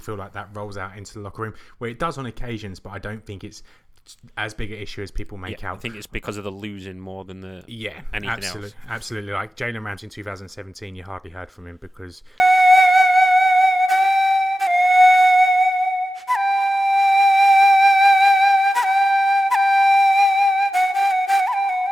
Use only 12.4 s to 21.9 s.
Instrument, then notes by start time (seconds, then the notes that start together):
shakuhachi
Already playing: F#5
13.89 G5
14.60 G5
14.67 F#5
16.28 B5
16.36 G5
18.75 B5
18.83 G5
19.51 B5
19.55 G5
20.73 F#5
20.94 G5
21.11 F#5
21.28 G5
21.40 F#5
21.47 B5
21.53 G5
21.69 F#5
21.86 G5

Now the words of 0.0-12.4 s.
feel like that rolls out into the locker room, where it does on occasions. But I don't think it's as big an issue as people make Yeah, I think it's because of the losing more than the Yeah, anything absolutely, else. absolutely. Like Jalen Ramsey in 2017, you hardly heard from him because